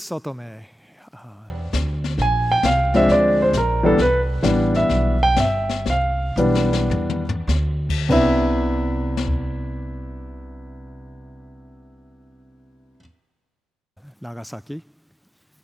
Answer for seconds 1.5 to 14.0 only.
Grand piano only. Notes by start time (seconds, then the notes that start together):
2.22 G#5
2.51 G5
2.65 F5
2.94 F3 G#3 C4 D4 E5
3.12 D5
3.42 C5
3.57 A#4
3.83 E3 G3 B3 D4 A4
4.01 B4
4.43 E3 G3 B3 D4
4.76 E5
5.23 G5
5.40 E5
5.90 F5
6.38 E3 G3 B3 D4
8.09 C3 B3 D4 E4 E5